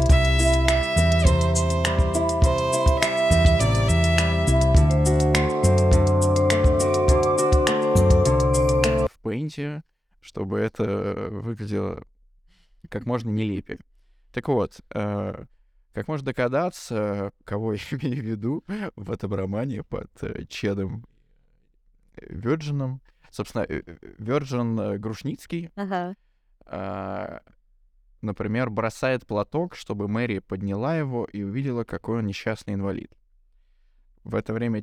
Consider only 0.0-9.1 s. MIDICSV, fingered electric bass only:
0, 0, Header, 1, 2, 480
1, 0, Start_track
1, 0, Key_signature, 0, "major"
1, 0, Tempo, 582524
1, 84, Time_signature, 4, 2, 24, 8
1, 7472, End_track
2, 0, Start_track
2, 0, Title_t, "Fingered electric bass"
2, 0, Program_c, 0, 33
2, 79, Note_on_c, 0, 36, 92
2, 649, Note_off_c, 0, 36, 0
2, 792, Note_on_c, 0, 40, 87
2, 2205, Note_off_c, 0, 40, 0
2, 2724, Note_on_c, 0, 40, 85
2, 2923, Note_off_c, 0, 40, 0
2, 2961, Note_on_c, 0, 33, 73
2, 3197, Note_off_c, 0, 33, 0
2, 3202, Note_on_c, 0, 40, 77
2, 3650, Note_off_c, 0, 40, 0
2, 3686, Note_on_c, 0, 36, 96
2, 3884, Note_off_c, 0, 36, 0
2, 3915, Note_on_c, 0, 38, 87
2, 4486, Note_off_c, 0, 38, 0
2, 4642, Note_on_c, 0, 42, 87
2, 6050, Note_off_c, 0, 42, 0
2, 6553, Note_on_c, 0, 42, 90
2, 6757, Note_off_c, 0, 42, 0
2, 6804, Note_on_c, 0, 36, 73
2, 7472, Note_off_c, 0, 36, 0
2, 7472, End_track
0, 0, End_of_file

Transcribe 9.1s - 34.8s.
в пейнте, чтобы это выглядело как можно нелепее. Так вот, э, как можно догадаться, кого я имею в виду в этом романе под э, Чедом Собственно, э, э, Вирджин э, Грушницкий, Ага. а, например, бросает платок, чтобы Мэри подняла его и увидела, какой он несчастный инвалид. В это время